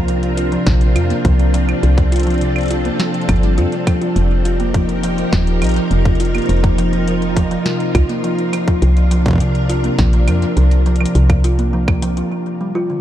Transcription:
Already playing: C2 C3 C4 D4 F4 A#4
0.08 F3, closed hi-hat
0.23 closed hi-hat
0.37 F4, closed hi-hat
0.52 F3, closed hi-hat
0.66 A#1 C3, kick, snare, closed hi-hat
0.81 closed hi-hat
0.96 F2 F4, closed hi-hat, claves
1.10 A#3, closed hi-hat
1.25 C2 F3, kick, closed hi-hat
1.39 F3, closed hi-hat
1.54 F3 A4, closed hi-hat
1.69 F3, closed hi-hat, claves
1.83 C2 F3, closed hi-hat
1.98 kick, closed hi-hat
2.12 F4, closed hi-hat
2.16 closed hi-hat
2.20 closed hi-hat
2.23 F3, closed hi-hat
2.27 closed hi-hat
2.30 closed hi-hat
2.34 closed hi-hat
2.38 C3, closed hi-hat
2.41 closed hi-hat
2.56 closed hi-hat, claves
2.58 closed hi-hat
2.61 closed hi-hat
2.63 closed hi-hat
2.66 closed hi-hat
2.68 F4, closed hi-hat
2.71 closed hi-hat
2.85 A#3, closed hi-hat
3.00 F3, snare, closed hi-hat
3.14 F3, closed hi-hat
3.21 closed hi-hat
3.29 G1 F3, kick, closed hi-hat, claves
3.36 closed hi-hat
3.43 G3, closed hi-hat
3.58 F2 F4, closed hi-hat
3.72 closed hi-hat
3.87 F3, kick, closed hi-hat, claves
4.01 F4, closed hi-hat
4.16 F1 C3 F3 D#4 G4 A#4, closed hi-hat
4.45 F4, closed hi-hat
4.60 A#3, closed hi-hat
4.74 F3, kick, closed hi-hat
4.89 F3, closed hi-hat
5.03 F3, closed hi-hat
5.18 F3, closed hi-hat
5.33 D#1 F3, kick, snare, closed hi-hat
5.47 closed hi-hat
5.62 A#1 F3, closed hi-hat, claves
5.64 closed hi-hat
5.67 closed hi-hat
5.69 closed hi-hat
5.71 closed hi-hat
5.74 F3, closed hi-hat
5.76 closed hi-hat
5.91 F1 C3, closed hi-hat
6.05 kick, closed hi-hat
6.15 closed hi-hat
6.20 F4, closed hi-hat
6.25 closed hi-hat
6.35 A#3, closed hi-hat, claves
6.38 closed hi-hat
6.42 closed hi-hat
6.46 F1 F3, closed hi-hat
6.49 F4, closed hi-hat
6.57 closed hi-hat
6.60 F3, kick, closed hi-hat
6.64 closed hi-hat
6.78 F3, closed hi-hat
6.93 F3, closed hi-hat
7.07 F3, closed hi-hat
7.22 closed hi-hat
7.37 F3, kick, closed hi-hat
7.51 F3, closed hi-hat
7.66 C3, snare, closed hi-hat
7.80 closed hi-hat
7.95 C2 F4, kick, closed hi-hat, claves
8.09 A#3, closed hi-hat
8.24 F3, closed hi-hat
8.38 F3, closed hi-hat
8.53 C3 F3 D4 A#4, closed hi-hat, claves
8.68 F3, kick, closed hi-hat
8.82 C2 F3, closed hi-hat
8.97 closed hi-hat
9.11 F3, closed hi-hat
9.26 F3, kick, closed hi-hat
9.28 kick
9.31 kick
9.33 kick
9.36 kick
9.38 C3, kick, closed hi-hat
9.55 closed hi-hat
9.69 F4, closed hi-hat
9.84 A#3, closed hi-hat
9.99 A#1 F3, kick, snare, closed hi-hat
10.13 F3, closed hi-hat
10.28 F2 F3, closed hi-hat, claves
10.42 F3, closed hi-hat
10.57 C2 F3, closed hi-hat
10.71 closed hi-hat
10.86 F3, closed hi-hat
10.96 closed hi-hat
11.01 F3, claves
11.05 closed hi-hat
11.15 C2 C3, closed hi-hat
11.30 kick, closed hi-hat, claves
11.44 F4, closed hi-hat
11.59 A#3, closed hi-hat
11.73 F3
11.88 F3, kick, claves
12.02 F3, closed hi-hat
12.17 F3, closed hi-hat
12.31 F3
12.61 G3
12.75 F4
12.90 D3

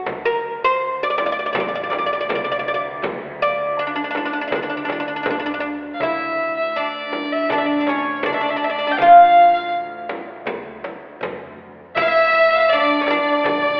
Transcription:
Already playing: F#4
0.06 D2, frame drum, darbuka dum
0.25 A#4
0.44 darbuka ka
0.64 C5
1.03 D5
1.10 D5
1.18 D5, darbuka tek, frame drum
1.26 D5
1.32 D5
1.39 D5
1.46 D5
1.53 A1 D5, darbuka dum, frame drum
1.60 D5
1.68 D5
1.75 D5
1.83 D5
1.90 D5, darbuka tek, frame drum
1.99 D5
2.06 D5
2.13 D5
2.21 D5
2.29 C2 D5, darbuka dum, frame drum
2.35 D5
2.44 D5
2.48 D5, darbuka ka
2.59 D5
2.68 D5
2.74 D5
3.02 D2, darbuka dum, frame drum
3.40 D5, darbuka ka
3.58 darbuka ka
3.79 D4
3.87 D4
3.96 D4
4.04 D4
4.11 D4
4.15 D4, darbuka tek, frame drum
4.25 D4
4.33 D4, darbuka ka
4.41 D4
4.48 D4, darbuka dum
4.52 D3 D4, frame drum
4.63 D4
4.70 D4
4.77 D4
4.85 D4, darbuka tek
4.90 D4, frame drum
5.00 D4
5.08 D4
5.16 D4
5.23 D2 D4, frame drum, darbuka dum
5.30 D4
5.39 D4
5.46 D4, darbuka ka
5.54 D4
5.60 D4, darbuka ka
5.82 darbuka ka
5.94 F5
6.00 D2 E4 E5, darbuka dum, frame drum
6.39 darbuka ka
6.57 E5
6.76 D4 D5, darbuka ka
7.13 darbuka tek, frame drum
7.32 E5, darbuka ka
7.49 A1 D4 D5, darbuka dum, frame drum
7.58 E5
7.66 D5
7.81 D4
7.87 C#4 C#5, darbuka tek, frame drum
8.23 D3 D4 D5, frame drum, darbuka dum
8.33 D4 E5
8.41 D4 D5, darbuka ka
8.49 D4 E5
8.56 D4 D5
8.62 D4 E5, darbuka ka
8.70 D4 D5
8.78 D4
8.87 D4
8.92 G5
8.97 A1 F5, frame drum, darbuka dum
9.02 F4
9.36 darbuka ka
9.53 F5
9.73 darbuka ka
10.09 darbuka tek, frame drum
10.28 darbuka ka
10.46 D2, darbuka dum, frame drum
10.84 darbuka tek, frame drum
11.21 F2, darbuka dum, frame drum
11.40 darbuka ka
11.59 darbuka ka
11.95 D2 E4 E5, darbuka dum, frame drum
12.02 F5
12.08 E5
12.33 darbuka ka
12.51 E5 F5
12.60 E5
12.69 D4 D5, darbuka ka
13.01 C#4
13.05 D5, darbuka tek, frame drum
13.11 D4
13.26 darbuka ka
13.44 A1, darbuka dum, frame drum

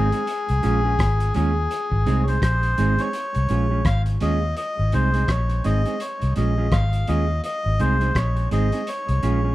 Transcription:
Already playing: G#1 G#4
0.12 G#3 C4 D#4 G#4, closed hi-hat
0.27 closed hi-hat
0.49 C2, closed hi-hat
0.63 A#1 G#3 C#4 F4 G#4, closed hi-hat
0.84 G#3 C#4 F4 G#4
0.99 G#1, kick, cross-stick, closed hi-hat
1.20 closed hi-hat
1.34 D#2 G#3 C#4 F4 G#4, closed hi-hat
1.71 closed hi-hat
1.92 G#1, kick
2.06 C2 G#3 C4 D#4 G#4, closed hi-hat
2.24 G#4 C#5
2.28 G#3 C4 D#4 C5, closed hi-hat
2.42 A#1 C5, kick, cross-stick, closed hi-hat
2.63 closed hi-hat
2.78 G#1 G#3 C4 D#4 G#4, closed hi-hat
2.99 G#3 C4 D#4 G#4 C#5, closed hi-hat
3.13 closed hi-hat
3.35 C2, closed hi-hat
3.49 A#1 G#3 C#4 F4 G#4, closed hi-hat
3.71 G#3 C#4 F4 G#4
3.85 G#1 F5, kick, cross-stick, closed hi-hat
4.06 closed hi-hat
4.20 D#2 G#3 C#4 F4 G#4 D#5, closed hi-hat
4.57 D#5, closed hi-hat
4.79 G#1
4.92 C2 G#3 C4 D#4 G#4 C5, closed hi-hat
5.14 G#3 C4 D#4 G#4, closed hi-hat
5.28 A#1 C#5, kick, cross-stick, closed hi-hat
5.50 closed hi-hat
5.64 G#1 G#3 C4 D#4 G#4 D#5, closed hi-hat
5.86 G#3 C4 D#4 G#4, closed hi-hat
6.00 C#5, closed hi-hat
6.22 C2, closed hi-hat
6.36 A#1 G#3 C#4 F4 G#4 D#5, closed hi-hat
6.58 G#3 C#4 F4 G#4
6.72 G#1 F5, kick, cross-stick, closed hi-hat
6.93 closed hi-hat
7.07 D#2 G#3 C#4 F4 G#4 D#5, closed hi-hat
7.44 D#5, closed hi-hat
7.66 G#1
7.80 C2 G#3 C4 D#4 G#4 C5, closed hi-hat
8.01 G#3 C4 D#4 G#4, closed hi-hat
8.15 A#1 C#5, kick, cross-stick, closed hi-hat
8.37 closed hi-hat
8.51 G#1 G#3 C4 D#4 G#4 D#5, closed hi-hat
8.72 G#3 C4 D#4 G#4, closed hi-hat
8.87 C#5, closed hi-hat
9.09 C2, closed hi-hat
9.23 A#1 G#3 C#4 F4 G#4, closed hi-hat
9.44 G#3 C#4 F4 G#4

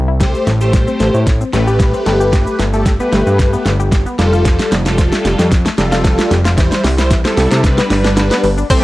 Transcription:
Already playing: C2
0.08 E4
0.20 G3 A3 G4 C5, kick, snare, closed hi-hat, shaker
0.34 shaker
0.47 A1 A3, snare, closed hi-hat, shaker
0.61 A3 G4 C5, shaker
0.73 G3, kick, snare, closed hi-hat, shaker
0.88 C4, shaker
1.00 A1 A3, snare, closed hi-hat, shaker
1.14 A2, shaker
1.27 kick, snare, closed hi-hat, shaker
1.41 C4, shaker
1.53 A1 A3 G4 B4, snare, closed hi-hat, shaker
1.67 G4, shaker
1.80 G3, kick, snare, closed hi-hat, shaker
1.94 C4, shaker
2.06 G1 A3 G4 B4, snare, closed hi-hat, shaker
2.20 G4, shaker
2.33 G3, kick, snare, closed hi-hat, shaker
2.47 shaker
2.59 G1 A3, snare, closed hi-hat, shaker
2.73 A3 G4 A4, shaker
2.86 G3, kick, snare, closed hi-hat, shaker
3.00 A3 B3 G4 B4, shaker
3.13 G1 A3, snare, closed hi-hat, shaker
3.27 G2, shaker
3.39 kick, snare, closed hi-hat, shaker
3.53 B3, shaker
3.66 G1 A3, snare, closed hi-hat, shaker
3.80 G4, shaker
3.92 G3, kick, snare, closed hi-hat, shaker
4.06 B3, shaker
4.18 F1 G3 F4 A4, snare, closed hi-hat, shaker
4.33 F4, shaker
4.45 F3, kick, snare, closed hi-hat, shaker
4.59 snare, shaker
4.72 F1 G3, snare, closed hi-hat, shaker
4.86 G3 F4 A4, snare, shaker
4.98 F3, kick, snare, closed hi-hat, shaker
5.12 A3, snare, shaker
5.25 F1 G3, snare, closed hi-hat, shaker
5.39 F2, snare, shaker
5.52 kick, snare, closed hi-hat, shaker
5.66 A3, snare, shaker
5.78 F1 G3 F4 A4, snare, closed hi-hat, shaker
5.92 F4, snare, shaker
6.04 F3, kick, snare, closed hi-hat, shaker
6.19 A3, snare, shaker
6.31 F1 G3, snare, closed hi-hat, shaker
6.45 F4, snare, shaker
6.57 E3 G3 E4 C5, kick, snare, closed hi-hat, shaker
6.72 snare, shaker
6.84 C2 G3, snare, open hi-hat, shaker
6.98 G3 E4 C5, snare, shaker
7.11 E3, kick, snare, closed hi-hat, shaker
7.25 G3 C4 E4 A4, snare, shaker
7.37 C2 G3, snare, open hi-hat, shaker
7.51 C3, snare, shaker
7.64 G3 D4 B4, kick, snare, closed hi-hat, shaker
7.78 B3, snare, shaker
7.90 G1 G3, snare, open hi-hat, shaker
8.04 D4, snare, shaker
8.17 D3, snare, closed hi-hat, shaker
8.31 B3, snare, shaker
8.43 G1 G3, open hi-hat, shaker
8.58 D4, shaker
8.70 E3 G3 A3 C4 E4 G4 A4 C5, kick, closed hi-hat, crash, shaker

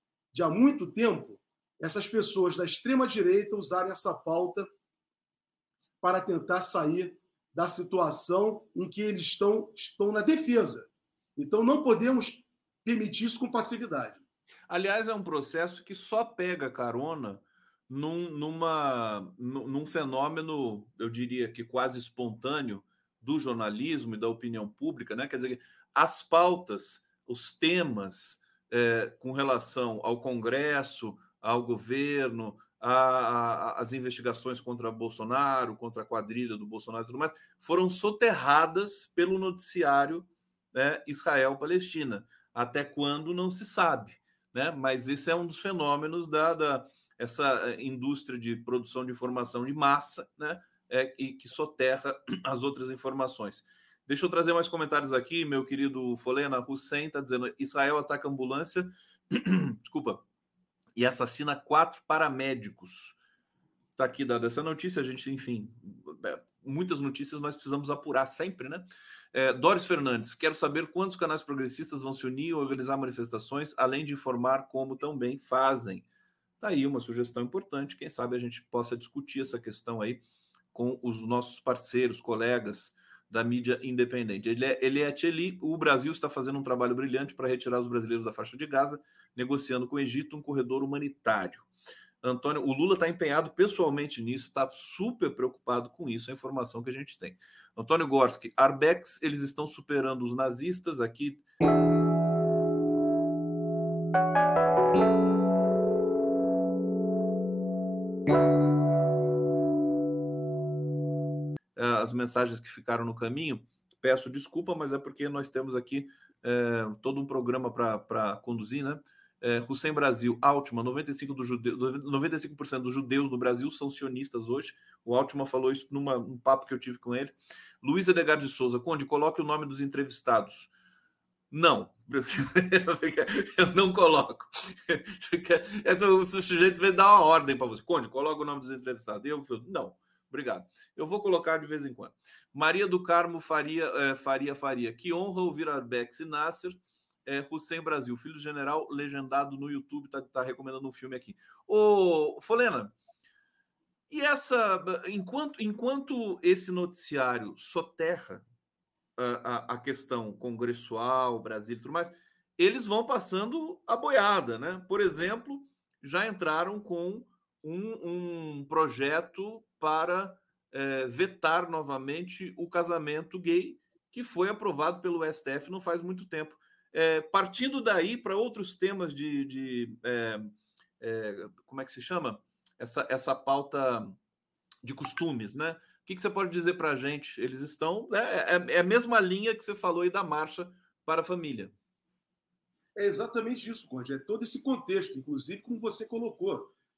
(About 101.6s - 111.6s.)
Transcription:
101.61 E3 D4 F#4
101.66 G#4 E5
104.14 C#5 F#5
104.35 D5 G#5
104.56 B4 E5
104.77 F#4 B4
104.94 F#3 C#4 G#4
104.99 A4 E5
108.27 D3 D4 F#4
108.33 B4 E5

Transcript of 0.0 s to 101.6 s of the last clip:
de há muito tempo, essas pessoas da extrema-direita usarem essa pauta para tentar sair da situação em que eles estão, estão na defesa. Então, não podemos permitir isso com passividade. Aliás, é um processo que só pega carona num, numa, num fenômeno, eu diria que quase espontâneo, do jornalismo e da opinião pública, né? Quer dizer, as pautas, os temas é, com relação ao Congresso, ao governo, a, a, as investigações contra Bolsonaro, contra a quadrilha do Bolsonaro e tudo mais, foram soterradas pelo noticiário né, Israel-Palestina até quando não se sabe, né? Mas esse é um dos fenômenos da, da essa eh, indústria de produção de informação de massa, né? É, e que soterra as outras informações. Deixa eu trazer mais comentários aqui. Meu querido Folena Hussein está dizendo: Israel ataca ambulância, desculpa, e assassina quatro paramédicos. Está aqui dada essa notícia. A gente, enfim, é, muitas notícias nós precisamos apurar sempre, né? É, Doris Fernandes, quero saber quantos canais progressistas vão se unir e organizar manifestações, além de informar como também fazem. Tá aí uma sugestão importante. Quem sabe a gente possa discutir essa questão aí com os nossos parceiros, colegas da mídia independente. Ele é, ele é Tcheli, o Brasil está fazendo um trabalho brilhante para retirar os brasileiros da faixa de Gaza, negociando com o Egito um corredor humanitário. Antônio, o Lula está empenhado pessoalmente nisso, está super preocupado com isso, a informação que a gente tem. Antônio Gorski, Arbex, eles estão superando os nazistas aqui,